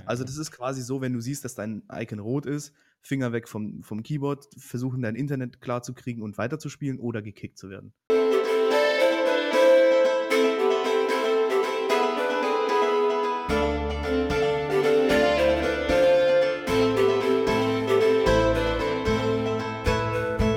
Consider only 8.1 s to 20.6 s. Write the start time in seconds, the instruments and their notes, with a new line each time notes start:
Already playing: violin section C4, cavaquinho A4 C5 E5, pan flute A4
8.31 violin section B3, pan flute G4, cavaquinho A4 C5 E5
8.44 violin section C4, cavaquinho E4 A4 C5 E5, pan flute A4
8.70 cavaquinho E4 A4 C5 E5, violin section A4, pan flute D5
8.84 cavaquinho A4 C5 E5
8.99 violin section E4, pan flute C5
9.11 cavaquinho A4 C5 E5
9.25 violin section D4, cavaquinho E4 A4 C5 E5, pan flute B4
9.52 violin section E4, cavaquinho E4 A4 C5 E5, pan flute C5
9.66 cavaquinho A4 C5
9.91 cavaquinho A4 C5 E5
10.04 cavaquinho E4 A4 C5 E5
10.30 violin section C4, cavaquinho E4 A4 C5 E5, pan flute A4
10.44 cavaquinho A4 C5 E5
10.58 violin section B3, pan flute G4
10.70 cavaquinho A4 C5 E5
10.84 violin section C4, cavaquinho E4 A4 C5 E5, pan flute A4
11.09 violin section C4, cavaquinho E4 A4 C5 E5, pan flute A4
11.24 cavaquinho A4 C5 E5
11.50 violin section B3, pan flute G4, cavaquinho A4 C5 E5
11.63 violin section C4, cavaquinho E4 A4 C5 E5, pan flute A4
11.89 violin section B3, cavaquinho E4 G#4 B4 E5, pan flute G#4
12.02 cavaquinho G#4 B4 E5
12.17 violin section D4, pan flute B4
12.30 cavaquinho G#4 B4 E5
12.42 violin section C4, cavaquinho E4 G#4 B4 E5, pan flute A4
12.69 violin section B3, cavaquinho E4 G#4 B4 E5, pan flute G#4
12.82 cavaquinho G#4 B4 E5
13.10 cavaquinho G#4 B4 E5
13.23 cavaquinho E4 G#4 B4 E5
13.48 upright bass D2, cavaquinho D4 A4 D5 F5, violin section D4, pan flute A4
13.62 cavaquinho A4 D5 F5
13.90 cavaquinho A4 D5 F5
14.03 violin section C4, cavaquinho D4 A4 D5 F5, pan flute A4
14.30 upright bass D3, cavaquinho D4 A4 D5 F5, violin section D4, pan flute A4
14.42 cavaquinho A4 D5 F5
14.70 violin section B3, pan flute G4, cavaquinho A4 D5 F5
14.83 violin section C4, cavaquinho D4 A4 D5 F5, pan flute A4
15.09 upright bass D2, cavaquinho D4 A4 D5 F5, violin section F4, pan flute D5
15.23 cavaquinho A4 D5 F5
15.38 violin section E4, pan flute C5
15.49 cavaquinho A4 D5 F5
15.55 violin section E4, pan flute C5
15.62 cavaquinho D4 A4 D5 F5, violin section D4, pan flute B4
15.88 upright bass D3, cavaquinho D4 A4 D5 F5, violin section F4, pan flute C5
16.02 cavaquinho A4 D5 F5
16.28 cavaquinho A4 D5 F5
16.41 cavaquinho D4 A4 D5 F5
16.67 upright bass A1, violin section C4, cavaquinho E4 A4 C5 E5, pan flute A4
16.81 cavaquinho A4 C5 E5
16.95 violin section B3, pan flute G4
17.08 cavaquinho A4 C5 E5
17.20 violin section C4, cavaquinho E4 A4 C5 E5, pan flute A4
17.47 upright bass A2, violin section C4, cavaquinho E4 A4 C5 E5, pan flute A4
17.60 cavaquinho A4 C5 E5
17.87 violin section B3, pan flute G4, cavaquinho A4 C5 E5
18.00 violin section C4, cavaquinho E4 A4 C5 E5, pan flute A4
18.26 upright bass A1, cavaquinho E4 A4 C5 E5, violin section E4, pan flute C5
18.39 cavaquinho A4 C5 E5
18.54 violin section D4, pan flute B4
18.66 cavaquinho A4 C5 E5
18.79 violin section C4, cavaquinho E4 A4 C5 E5, pan flute A4
19.05 upright bass A2, violin section C4, cavaquinho E4 A4 C5 E5, pan flute A4
19.18 cavaquinho A4 C5 E5
19.46 cavaquinho A4 C5 E5
19.59 cavaquinho E4 A4 C5 E5
19.85 upright bass A2, cavaquinho E4 A4 C#5 E5, pan flute B4
20.12 pan flute B4
20.38 upright bass A2, cavaquinho E4 A4 C#5 E5, pan flute A4